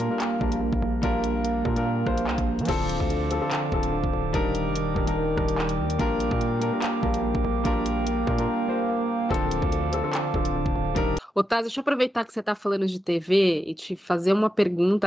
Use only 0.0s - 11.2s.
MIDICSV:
0, 0, Header, 1, 6, 480
1, 0, Start_track
1, 0, Tempo, 413793
1, 1195, Time_signature, 4, 2, 24, 8
1, 12976, End_track
2, 0, Start_track
2, 0, Title_t, "Glass harmonica"
2, 0, Program_c, 0, 92
2, 3113, Note_on_c, 0, 77, 65
2, 3113, Note_on_c, 0, 81, 66
2, 3113, Note_on_c, 0, 86, 79
2, 3114, Note_on_c, 0, 72, 68
2, 5015, Note_off_c, 0, 72, 0
2, 5015, Note_off_c, 0, 77, 0
2, 5015, Note_off_c, 0, 81, 0
2, 5034, Note_on_c, 0, 70, 69
2, 5034, Note_on_c, 0, 74, 65
2, 5034, Note_on_c, 0, 79, 62
2, 6935, Note_off_c, 0, 74, 0
2, 6957, Note_on_c, 0, 77, 66
2, 10748, Note_off_c, 0, 70, 0
2, 10748, Note_off_c, 0, 79, 0
2, 10796, Note_on_c, 0, 72, 69
2, 10796, Note_on_c, 0, 81, 65
2, 12669, Note_off_c, 0, 77, 0
2, 12696, Note_off_c, 0, 72, 0
2, 12696, Note_off_c, 0, 81, 0
2, 12715, Note_on_c, 0, 70, 71
2, 12715, Note_on_c, 0, 79, 66
2, 12716, Note_on_c, 0, 74, 68
2, 12976, Note_off_c, 0, 70, 0
2, 12976, Note_off_c, 0, 74, 0
2, 12976, Note_off_c, 0, 79, 0
2, 12976, Note_off_c, 0, 86, 0
2, 12976, End_track
3, 0, Start_track
3, 0, Title_t, "Grand piano"
3, 0, Program_c, 1, 0
3, 0, Control_c, 1, 64, 127
3, 0, Note_on_c, 1, 55, 80
3, 0, Note_on_c, 1, 62, 81
3, 0, Note_on_c, 1, 65, 79
3, 0, Note_on_c, 1, 70, 101
3, 106, Note_off_c, 1, 55, 0
3, 106, Note_on_c, 1, 55, 86
3, 115, Note_off_c, 1, 62, 0
3, 115, Note_on_c, 1, 62, 83
3, 123, Note_off_c, 1, 65, 0
3, 123, Note_on_c, 1, 65, 84
3, 131, Note_off_c, 1, 70, 0
3, 131, Note_on_c, 1, 70, 98
3, 381, Note_off_c, 1, 55, 0
3, 386, Note_off_c, 1, 62, 0
3, 390, Note_off_c, 1, 65, 0
3, 394, Note_off_c, 1, 70, 0
3, 456, Note_on_c, 1, 55, 88
3, 464, Note_on_c, 1, 62, 79
3, 473, Note_on_c, 1, 65, 72
3, 481, Note_on_c, 1, 70, 89
3, 1007, Note_off_c, 1, 55, 0
3, 1011, Note_off_c, 1, 62, 0
3, 1015, Note_off_c, 1, 65, 0
3, 1020, Note_off_c, 1, 70, 0
3, 1180, Note_on_c, 1, 55, 116
3, 1189, Note_on_c, 1, 62, 100
3, 1197, Note_on_c, 1, 65, 102
3, 1205, Note_on_c, 1, 70, 121
3, 1729, Note_off_c, 1, 55, 0
3, 1733, Note_off_c, 1, 62, 0
3, 1738, Note_off_c, 1, 65, 0
3, 1742, Note_off_c, 1, 70, 0
3, 1907, Note_on_c, 1, 55, 86
3, 1916, Note_on_c, 1, 62, 74
3, 1924, Note_on_c, 1, 65, 79
3, 1932, Note_on_c, 1, 70, 96
3, 2006, Note_off_c, 1, 55, 0
3, 2010, Note_off_c, 1, 62, 0
3, 2014, Note_off_c, 1, 65, 0
3, 2019, Note_off_c, 1, 70, 0
3, 2033, Note_on_c, 1, 55, 90
3, 2042, Note_on_c, 1, 62, 83
3, 2051, Note_on_c, 1, 65, 82
3, 2059, Note_on_c, 1, 70, 107
3, 2305, Note_off_c, 1, 55, 0
3, 2310, Note_off_c, 1, 62, 0
3, 2314, Note_off_c, 1, 65, 0
3, 2318, Note_off_c, 1, 70, 0
3, 2376, Note_on_c, 1, 55, 87
3, 2385, Note_on_c, 1, 62, 81
3, 2393, Note_on_c, 1, 65, 84
3, 2402, Note_on_c, 1, 72, 98
3, 2927, Note_off_c, 1, 55, 0
3, 2932, Note_off_c, 1, 62, 0
3, 2936, Note_off_c, 1, 65, 0
3, 2940, Note_off_c, 1, 72, 0
3, 3097, Note_on_c, 1, 53, 116
3, 3106, Note_on_c, 1, 60, 109
3, 3114, Note_on_c, 1, 62, 102
3, 3122, Note_on_c, 1, 69, 116
3, 3127, Control_c, 1, 64, 0
3, 3324, Control_c, 1, 64, 127
3, 3648, Note_off_c, 1, 53, 0
3, 3652, Note_off_c, 1, 60, 0
3, 3656, Note_off_c, 1, 62, 0
3, 3660, Note_off_c, 1, 69, 0
3, 3824, Note_on_c, 1, 53, 85
3, 3832, Note_on_c, 1, 60, 84
3, 3840, Note_on_c, 1, 62, 82
3, 3849, Note_on_c, 1, 69, 96
3, 3921, Note_off_c, 1, 53, 0
3, 3929, Note_off_c, 1, 60, 0
3, 3933, Note_off_c, 1, 62, 0
3, 3937, Note_off_c, 1, 69, 0
3, 3938, Note_on_c, 1, 53, 85
3, 3947, Note_on_c, 1, 60, 83
3, 3955, Note_on_c, 1, 62, 82
3, 3964, Note_on_c, 1, 69, 101
3, 4218, Note_off_c, 1, 53, 0
3, 4222, Note_off_c, 1, 60, 0
3, 4226, Note_off_c, 1, 62, 0
3, 4230, Note_off_c, 1, 69, 0
3, 4309, Note_on_c, 1, 53, 87
3, 4317, Note_on_c, 1, 60, 80
3, 4325, Note_on_c, 1, 62, 77
3, 4334, Note_on_c, 1, 69, 90
3, 4854, Note_off_c, 1, 53, 0
3, 4858, Note_off_c, 1, 60, 0
3, 4862, Note_off_c, 1, 62, 0
3, 4866, Note_off_c, 1, 69, 0
3, 5020, Note_on_c, 1, 55, 114
3, 5029, Note_on_c, 1, 62, 106
3, 5037, Note_on_c, 1, 63, 106
3, 5045, Note_on_c, 1, 70, 127
3, 5047, Control_c, 1, 64, 0
3, 5231, Control_c, 1, 64, 127
3, 5569, Note_off_c, 1, 55, 0
3, 5574, Note_off_c, 1, 62, 0
3, 5578, Note_off_c, 1, 63, 0
3, 5582, Note_off_c, 1, 70, 0
3, 5733, Note_on_c, 1, 55, 93
3, 5742, Note_on_c, 1, 62, 82
3, 5750, Note_on_c, 1, 63, 85
3, 5759, Note_on_c, 1, 70, 94
3, 5839, Note_off_c, 1, 55, 0
3, 5844, Note_off_c, 1, 62, 0
3, 5848, Note_off_c, 1, 63, 0
3, 5852, Note_off_c, 1, 70, 0
3, 5871, Note_on_c, 1, 55, 90
3, 5879, Note_on_c, 1, 62, 84
3, 5888, Note_on_c, 1, 63, 85
3, 5897, Note_on_c, 1, 70, 102
3, 6144, Note_off_c, 1, 55, 0
3, 6148, Note_off_c, 1, 62, 0
3, 6153, Note_off_c, 1, 63, 0
3, 6157, Note_off_c, 1, 70, 0
3, 6222, Note_on_c, 1, 55, 89
3, 6231, Note_on_c, 1, 62, 78
3, 6239, Note_on_c, 1, 63, 75
3, 6247, Note_on_c, 1, 70, 95
3, 6770, Note_off_c, 1, 55, 0
3, 6775, Note_off_c, 1, 62, 0
3, 6779, Note_off_c, 1, 63, 0
3, 6783, Note_off_c, 1, 70, 0
3, 6943, Note_on_c, 1, 55, 111
3, 6951, Note_on_c, 1, 62, 109
3, 6960, Note_on_c, 1, 65, 102
3, 6968, Note_on_c, 1, 70, 127
3, 6972, Control_c, 1, 64, 0
3, 7171, Control_c, 1, 64, 127
3, 7490, Note_off_c, 1, 55, 0
3, 7495, Note_off_c, 1, 62, 0
3, 7499, Note_off_c, 1, 65, 0
3, 7503, Note_off_c, 1, 70, 0
3, 7653, Note_on_c, 1, 55, 88
3, 7661, Note_on_c, 1, 62, 81
3, 7670, Note_on_c, 1, 65, 81
3, 7679, Note_on_c, 1, 70, 104
3, 7759, Note_off_c, 1, 55, 0
3, 7763, Note_off_c, 1, 62, 0
3, 7768, Note_off_c, 1, 65, 0
3, 7772, Note_off_c, 1, 70, 0
3, 7787, Note_on_c, 1, 55, 88
3, 7795, Note_on_c, 1, 62, 84
3, 7803, Note_on_c, 1, 65, 84
3, 7812, Note_on_c, 1, 70, 97
3, 8062, Note_off_c, 1, 55, 0
3, 8066, Note_off_c, 1, 62, 0
3, 8070, Note_off_c, 1, 65, 0
3, 8074, Note_off_c, 1, 70, 0
3, 8137, Note_on_c, 1, 55, 91
3, 8145, Note_on_c, 1, 62, 80
3, 8153, Note_on_c, 1, 65, 73
3, 8162, Note_on_c, 1, 70, 91
3, 8688, Note_off_c, 1, 55, 0
3, 8692, Note_off_c, 1, 62, 0
3, 8696, Note_off_c, 1, 65, 0
3, 8700, Note_off_c, 1, 70, 0
3, 8859, Note_on_c, 1, 55, 115
3, 8867, Note_on_c, 1, 62, 100
3, 8875, Note_on_c, 1, 65, 104
3, 8884, Note_on_c, 1, 70, 119
3, 9409, Note_off_c, 1, 55, 0
3, 9413, Note_off_c, 1, 62, 0
3, 9417, Note_off_c, 1, 65, 0
3, 9421, Note_off_c, 1, 70, 0
3, 9586, Note_on_c, 1, 55, 85
3, 9594, Note_on_c, 1, 62, 77
3, 9603, Note_on_c, 1, 65, 78
3, 9612, Note_on_c, 1, 70, 97
3, 9686, Note_off_c, 1, 55, 0
3, 9690, Note_off_c, 1, 62, 0
3, 9694, Note_off_c, 1, 65, 0
3, 9698, Note_off_c, 1, 70, 0
3, 9713, Note_on_c, 1, 55, 92
3, 9721, Note_on_c, 1, 62, 84
3, 9730, Note_on_c, 1, 65, 81
3, 9739, Note_on_c, 1, 70, 108
3, 9985, Note_off_c, 1, 55, 0
3, 9989, Note_off_c, 1, 62, 0
3, 9993, Note_off_c, 1, 65, 0
3, 9998, Note_off_c, 1, 70, 0
3, 10055, Note_on_c, 1, 55, 89
3, 10064, Note_on_c, 1, 62, 81
3, 10072, Note_on_c, 1, 65, 85
3, 10081, Note_on_c, 1, 72, 94
3, 10607, Note_off_c, 1, 55, 0
3, 10611, Note_off_c, 1, 62, 0
3, 10615, Note_off_c, 1, 65, 0
3, 10620, Note_off_c, 1, 72, 0
3, 10776, Note_on_c, 1, 53, 115
3, 10784, Note_on_c, 1, 60, 106
3, 10793, Note_on_c, 1, 62, 108
3, 10801, Note_on_c, 1, 69, 115
3, 10811, Control_c, 1, 64, 0
3, 10981, Control_c, 1, 64, 127
3, 11327, Note_off_c, 1, 53, 0
3, 11331, Note_off_c, 1, 60, 0
3, 11336, Note_off_c, 1, 62, 0
3, 11340, Note_off_c, 1, 69, 0
3, 11504, Note_on_c, 1, 53, 91
3, 11512, Note_on_c, 1, 60, 81
3, 11521, Note_on_c, 1, 62, 79
3, 11529, Note_on_c, 1, 69, 104
3, 11601, Note_off_c, 1, 53, 0
3, 11609, Note_off_c, 1, 60, 0
3, 11613, Note_off_c, 1, 62, 0
3, 11617, Note_off_c, 1, 69, 0
3, 11618, Note_on_c, 1, 53, 84
3, 11627, Note_on_c, 1, 60, 82
3, 11636, Note_on_c, 1, 62, 85
3, 11644, Note_on_c, 1, 69, 101
3, 11898, Note_off_c, 1, 53, 0
3, 11902, Note_off_c, 1, 60, 0
3, 11906, Note_off_c, 1, 62, 0
3, 11910, Note_off_c, 1, 69, 0
3, 11989, Note_on_c, 1, 53, 84
3, 11998, Note_on_c, 1, 60, 79
3, 12006, Note_on_c, 1, 62, 76
3, 12015, Note_on_c, 1, 69, 87
3, 12534, Note_off_c, 1, 53, 0
3, 12538, Note_off_c, 1, 60, 0
3, 12542, Note_off_c, 1, 62, 0
3, 12546, Note_off_c, 1, 69, 0
3, 12700, Note_on_c, 1, 55, 119
3, 12709, Note_on_c, 1, 62, 103
3, 12717, Note_on_c, 1, 63, 101
3, 12726, Note_on_c, 1, 70, 127
3, 12729, Control_c, 1, 64, 0
3, 12951, Control_c, 1, 64, 127
3, 12976, Note_off_c, 1, 55, 0
3, 12976, Note_off_c, 1, 62, 0
3, 12976, Note_off_c, 1, 63, 0
3, 12976, Note_off_c, 1, 70, 0
3, 12976, End_track
4, 0, Start_track
4, 0, Title_t, "Tine electric piano"
4, 0, Program_c, 2, 4
4, 0, Note_on_c, 2, 58, 84
4, 220, Note_off_c, 2, 58, 0
4, 234, Note_on_c, 2, 58, 89
4, 697, Note_off_c, 2, 58, 0
4, 711, Note_on_c, 2, 58, 83
4, 1183, Note_off_c, 2, 58, 0
4, 1197, Note_on_c, 2, 58, 101
4, 1661, Note_off_c, 2, 58, 0
4, 1675, Note_on_c, 2, 58, 92
4, 2144, Note_off_c, 2, 58, 0
4, 2158, Note_on_c, 2, 58, 93
4, 2619, Note_off_c, 2, 58, 0
4, 2633, Note_on_c, 2, 58, 83
4, 3114, Note_off_c, 2, 58, 0
4, 3116, Note_on_c, 2, 50, 102
4, 3584, Note_off_c, 2, 50, 0
4, 3598, Note_on_c, 2, 50, 92
4, 4064, Note_off_c, 2, 50, 0
4, 4078, Note_on_c, 2, 50, 97
4, 4543, Note_off_c, 2, 50, 0
4, 4556, Note_on_c, 2, 50, 87
4, 5036, Note_off_c, 2, 50, 0
4, 5036, Note_on_c, 2, 51, 96
4, 5503, Note_off_c, 2, 51, 0
4, 5516, Note_on_c, 2, 51, 88
4, 5983, Note_off_c, 2, 51, 0
4, 5997, Note_on_c, 2, 51, 92
4, 6458, Note_off_c, 2, 51, 0
4, 6472, Note_on_c, 2, 51, 76
4, 6953, Note_off_c, 2, 51, 0
4, 6954, Note_on_c, 2, 58, 92
4, 7422, Note_off_c, 2, 58, 0
4, 7436, Note_on_c, 2, 58, 86
4, 7902, Note_off_c, 2, 58, 0
4, 7915, Note_on_c, 2, 58, 90
4, 8378, Note_off_c, 2, 58, 0
4, 8392, Note_on_c, 2, 58, 83
4, 8863, Note_off_c, 2, 58, 0
4, 8877, Note_on_c, 2, 58, 99
4, 9342, Note_off_c, 2, 58, 0
4, 9356, Note_on_c, 2, 58, 94
4, 9825, Note_off_c, 2, 58, 0
4, 9839, Note_on_c, 2, 58, 93
4, 10299, Note_off_c, 2, 58, 0
4, 10313, Note_on_c, 2, 58, 82
4, 10794, Note_off_c, 2, 58, 0
4, 10796, Note_on_c, 2, 50, 96
4, 11265, Note_off_c, 2, 50, 0
4, 11279, Note_on_c, 2, 50, 94
4, 11745, Note_off_c, 2, 50, 0
4, 11759, Note_on_c, 2, 50, 96
4, 12223, Note_off_c, 2, 50, 0
4, 12237, Note_on_c, 2, 50, 85
4, 12716, Note_off_c, 2, 50, 0
4, 12716, Note_on_c, 2, 51, 96
4, 12976, Note_off_c, 2, 51, 0
4, 12976, End_track
5, 0, Start_track
5, 0, Title_t, "808-style bass"
5, 0, Program_c, 3, 38
5, 475, Note_on_c, 3, 34, 106
5, 827, Note_off_c, 3, 34, 0
5, 842, Note_on_c, 3, 34, 101
5, 948, Note_off_c, 3, 34, 0
5, 955, Note_on_c, 3, 34, 107
5, 1185, Note_off_c, 3, 34, 0
5, 1195, Note_on_c, 3, 34, 116
5, 1886, Note_off_c, 3, 34, 0
5, 1916, Note_on_c, 3, 46, 104
5, 2376, Note_off_c, 3, 46, 0
5, 2395, Note_on_c, 3, 34, 112
5, 2635, Note_on_c, 3, 36, 103
5, 2653, Note_off_c, 3, 34, 0
5, 2756, Note_off_c, 3, 36, 0
5, 2763, Note_on_c, 3, 34, 105
5, 3003, Note_on_c, 3, 53, 99
5, 3020, Note_off_c, 3, 34, 0
5, 3110, Note_off_c, 3, 53, 0
5, 3115, Note_on_c, 3, 26, 116
5, 3467, Note_off_c, 3, 26, 0
5, 3483, Note_on_c, 3, 38, 102
5, 3943, Note_off_c, 3, 38, 0
5, 4316, Note_on_c, 3, 26, 111
5, 4668, Note_off_c, 3, 26, 0
5, 4682, Note_on_c, 3, 26, 97
5, 4787, Note_off_c, 3, 26, 0
5, 4794, Note_on_c, 3, 26, 106
5, 5025, Note_off_c, 3, 26, 0
5, 5034, Note_on_c, 3, 27, 112
5, 5402, Note_on_c, 3, 29, 98
5, 5419, Note_off_c, 3, 27, 0
5, 5578, Note_on_c, 3, 27, 100
5, 5595, Note_off_c, 3, 29, 0
5, 5746, Note_off_c, 3, 27, 0
5, 5756, Note_on_c, 3, 27, 106
5, 6216, Note_off_c, 3, 27, 0
5, 6235, Note_on_c, 3, 27, 113
5, 6715, Note_on_c, 3, 39, 101
5, 6732, Note_off_c, 3, 27, 0
5, 6943, Note_off_c, 3, 39, 0
5, 6954, Note_on_c, 3, 34, 115
5, 7307, Note_off_c, 3, 34, 0
5, 7322, Note_on_c, 3, 46, 102
5, 7783, Note_off_c, 3, 46, 0
5, 8155, Note_on_c, 3, 34, 110
5, 8507, Note_off_c, 3, 34, 0
5, 8522, Note_on_c, 3, 34, 96
5, 8630, Note_off_c, 3, 34, 0
5, 8636, Note_on_c, 3, 34, 107
5, 8866, Note_off_c, 3, 34, 0
5, 8875, Note_on_c, 3, 34, 116
5, 9566, Note_off_c, 3, 34, 0
5, 9596, Note_on_c, 3, 46, 104
5, 9826, Note_off_c, 3, 46, 0
5, 10795, Note_on_c, 3, 26, 118
5, 11147, Note_off_c, 3, 26, 0
5, 11162, Note_on_c, 3, 38, 102
5, 11623, Note_off_c, 3, 38, 0
5, 11995, Note_on_c, 3, 26, 110
5, 12347, Note_off_c, 3, 26, 0
5, 12362, Note_on_c, 3, 26, 101
5, 12467, Note_off_c, 3, 26, 0
5, 12474, Note_on_c, 3, 26, 108
5, 12705, Note_off_c, 3, 26, 0
5, 12715, Note_on_c, 3, 27, 109
5, 12976, Note_off_c, 3, 27, 0
5, 12976, End_track
6, 0, Start_track
6, 0, Title_t, "Drums"
6, 233, Note_on_c, 9, 39, 122
6, 233, Note_on_c, 9, 42, 82
6, 349, Note_off_c, 9, 39, 0
6, 349, Note_off_c, 9, 42, 0
6, 475, Note_on_c, 9, 36, 91
6, 591, Note_off_c, 9, 36, 0
6, 601, Note_on_c, 9, 42, 80
6, 717, Note_off_c, 9, 42, 0
6, 842, Note_on_c, 9, 36, 94
6, 958, Note_off_c, 9, 36, 0
6, 1194, Note_on_c, 9, 42, 76
6, 1195, Note_on_c, 9, 36, 115
6, 1310, Note_off_c, 9, 42, 0
6, 1311, Note_off_c, 9, 36, 0
6, 1435, Note_on_c, 9, 42, 85
6, 1551, Note_off_c, 9, 42, 0
6, 1677, Note_on_c, 9, 42, 83
6, 1793, Note_off_c, 9, 42, 0
6, 1916, Note_on_c, 9, 36, 89
6, 2032, Note_off_c, 9, 36, 0
6, 2046, Note_on_c, 9, 42, 72
6, 2162, Note_off_c, 9, 42, 0
6, 2395, Note_on_c, 9, 36, 89
6, 2396, Note_on_c, 9, 37, 93
6, 2511, Note_off_c, 9, 36, 0
6, 2512, Note_off_c, 9, 37, 0
6, 2523, Note_on_c, 9, 42, 81
6, 2636, Note_on_c, 9, 39, 109
6, 2639, Note_off_c, 9, 42, 0
6, 2752, Note_off_c, 9, 39, 0
6, 2762, Note_on_c, 9, 36, 93
6, 2762, Note_on_c, 9, 42, 67
6, 2878, Note_off_c, 9, 36, 0
6, 2878, Note_off_c, 9, 42, 0
6, 3003, Note_on_c, 9, 42, 46
6, 3078, Note_off_c, 9, 42, 0
6, 3078, Note_on_c, 9, 42, 61
6, 3115, Note_off_c, 9, 42, 0
6, 3115, Note_on_c, 9, 36, 121
6, 3115, Note_on_c, 9, 42, 77
6, 3115, Note_on_c, 9, 49, 102
6, 3159, Note_off_c, 9, 42, 0
6, 3159, Note_on_c, 9, 42, 75
6, 3231, Note_off_c, 9, 36, 0
6, 3231, Note_off_c, 9, 49, 0
6, 3275, Note_off_c, 9, 42, 0
6, 3357, Note_on_c, 9, 42, 86
6, 3473, Note_off_c, 9, 42, 0
6, 3482, Note_on_c, 9, 36, 88
6, 3598, Note_off_c, 9, 36, 0
6, 3598, Note_on_c, 9, 42, 83
6, 3714, Note_off_c, 9, 42, 0
6, 3835, Note_on_c, 9, 42, 78
6, 3951, Note_off_c, 9, 42, 0
6, 4076, Note_on_c, 9, 39, 127
6, 4076, Note_on_c, 9, 42, 82
6, 4192, Note_off_c, 9, 39, 0
6, 4192, Note_off_c, 9, 42, 0
6, 4316, Note_on_c, 9, 36, 94
6, 4432, Note_off_c, 9, 36, 0
6, 4443, Note_on_c, 9, 42, 79
6, 4559, Note_off_c, 9, 42, 0
6, 4682, Note_on_c, 9, 36, 96
6, 4798, Note_off_c, 9, 36, 0
6, 5034, Note_on_c, 9, 42, 78
6, 5035, Note_on_c, 9, 36, 120
6, 5150, Note_off_c, 9, 42, 0
6, 5151, Note_off_c, 9, 36, 0
6, 5275, Note_on_c, 9, 42, 89
6, 5391, Note_off_c, 9, 42, 0
6, 5516, Note_on_c, 9, 42, 89
6, 5632, Note_off_c, 9, 42, 0
6, 5755, Note_on_c, 9, 36, 93
6, 5871, Note_off_c, 9, 36, 0
6, 5886, Note_on_c, 9, 42, 75
6, 6002, Note_off_c, 9, 42, 0
6, 6235, Note_on_c, 9, 36, 96
6, 6235, Note_on_c, 9, 37, 96
6, 6351, Note_off_c, 9, 36, 0
6, 6351, Note_off_c, 9, 37, 0
6, 6362, Note_on_c, 9, 42, 79
6, 6475, Note_on_c, 9, 39, 113
6, 6478, Note_off_c, 9, 42, 0
6, 6591, Note_off_c, 9, 39, 0
6, 6600, Note_on_c, 9, 42, 71
6, 6716, Note_off_c, 9, 42, 0
6, 6843, Note_on_c, 9, 42, 74
6, 6954, Note_off_c, 9, 42, 0
6, 6954, Note_on_c, 9, 42, 79
6, 6955, Note_on_c, 9, 36, 116
6, 7070, Note_off_c, 9, 42, 0
6, 7071, Note_off_c, 9, 36, 0
6, 7195, Note_on_c, 9, 42, 86
6, 7311, Note_off_c, 9, 42, 0
6, 7322, Note_on_c, 9, 36, 94
6, 7436, Note_on_c, 9, 42, 79
6, 7438, Note_off_c, 9, 36, 0
6, 7552, Note_off_c, 9, 42, 0
6, 7674, Note_on_c, 9, 42, 77
6, 7790, Note_off_c, 9, 42, 0
6, 7914, Note_on_c, 9, 39, 125
6, 7914, Note_on_c, 9, 42, 85
6, 8030, Note_off_c, 9, 39, 0
6, 8030, Note_off_c, 9, 42, 0
6, 8155, Note_on_c, 9, 36, 95
6, 8271, Note_off_c, 9, 36, 0
6, 8282, Note_on_c, 9, 42, 80
6, 8398, Note_off_c, 9, 42, 0
6, 8522, Note_on_c, 9, 36, 93
6, 8638, Note_off_c, 9, 36, 0
6, 8874, Note_on_c, 9, 42, 79
6, 8875, Note_on_c, 9, 36, 120
6, 8990, Note_off_c, 9, 42, 0
6, 8991, Note_off_c, 9, 36, 0
6, 9115, Note_on_c, 9, 42, 88
6, 9231, Note_off_c, 9, 42, 0
6, 9357, Note_on_c, 9, 42, 87
6, 9473, Note_off_c, 9, 42, 0
6, 9596, Note_on_c, 9, 36, 96
6, 9712, Note_off_c, 9, 36, 0
6, 9726, Note_on_c, 9, 42, 74
6, 9842, Note_off_c, 9, 42, 0
6, 10795, Note_on_c, 9, 36, 123
6, 10838, Note_on_c, 9, 42, 77
6, 10911, Note_off_c, 9, 36, 0
6, 10954, Note_off_c, 9, 42, 0
6, 11036, Note_on_c, 9, 42, 88
6, 11152, Note_off_c, 9, 42, 0
6, 11162, Note_on_c, 9, 36, 93
6, 11277, Note_on_c, 9, 42, 80
6, 11278, Note_off_c, 9, 36, 0
6, 11393, Note_off_c, 9, 42, 0
6, 11516, Note_on_c, 9, 42, 79
6, 11632, Note_off_c, 9, 42, 0
6, 11755, Note_on_c, 9, 39, 126
6, 11755, Note_on_c, 9, 42, 83
6, 11871, Note_off_c, 9, 39, 0
6, 11871, Note_off_c, 9, 42, 0
6, 11995, Note_on_c, 9, 36, 96
6, 12111, Note_off_c, 9, 36, 0
6, 12123, Note_on_c, 9, 42, 82
6, 12239, Note_off_c, 9, 42, 0
6, 12362, Note_on_c, 9, 36, 97
6, 12478, Note_off_c, 9, 36, 0
6, 12715, Note_on_c, 9, 36, 115
6, 12715, Note_on_c, 9, 42, 81
6, 12831, Note_off_c, 9, 36, 0
6, 12831, Note_off_c, 9, 42, 0
6, 12976, End_track
0, 0, End_of_file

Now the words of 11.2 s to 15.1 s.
Otávio, deixa eu aproveitar que você está falando de TV e te fazer uma pergunta